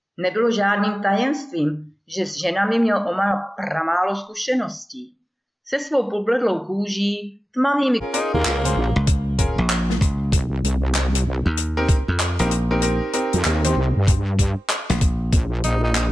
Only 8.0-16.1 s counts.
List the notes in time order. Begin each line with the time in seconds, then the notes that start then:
Already playing: C#4 F4 G#4 A#4
8.14 C#4 D#4 F4 G#4 A#4, closed hi-hat
8.34 D#2 A#3
8.44 C#2, clap, closed hi-hat
8.65 C#4 F4 G#4 C5, closed hi-hat
8.76 A#1
8.96 C#2
9.07 kick, closed hi-hat
9.38 C#4 F4 G#4 A#4, kick, closed hi-hat
9.58 A#1
9.69 clap, closed hi-hat
9.90 snare
10.01 C#2, kick, closed hi-hat
10.32 C2, kick, closed hi-hat
10.63 C2, closed hi-hat
10.95 clap, closed hi-hat
11.15 closed hi-hat
11.26 C2
11.46 D#2
11.57 closed hi-hat
11.77 C4 D#4 G4 A#4
11.88 D2, kick, closed hi-hat
12.08 F2
12.19 clap, closed hi-hat
12.39 A#1 C4 D#4 G4 A#4, closed hi-hat
12.51 closed hi-hat
12.71 C4 D#4 G4 A#4
12.82 C4 D#4 G4 A#4, closed hi-hat
13.13 C4 D#4 G4 A#4, closed hi-hat
13.33 F2, closed hi-hat
13.45 D#2, clap, closed hi-hat
13.64 C4 D#4 G4 C5, closed hi-hat
13.76 C2
13.96 G2
14.07 kick, closed hi-hat
14.39 kick, closed hi-hat
14.70 clap, closed hi-hat
14.89 A#1, snare, closed hi-hat
15.01 kick, closed hi-hat
15.32 A#1, kick, closed hi-hat
15.64 A#1 D#4, closed hi-hat
15.84 D#4
15.95 D#4, clap, closed hi-hat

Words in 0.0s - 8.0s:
Nebylo žádným tajemstvím, že s ženami měl Omar pramálo zkušeností. Se svou pobledlou kůží, tmavými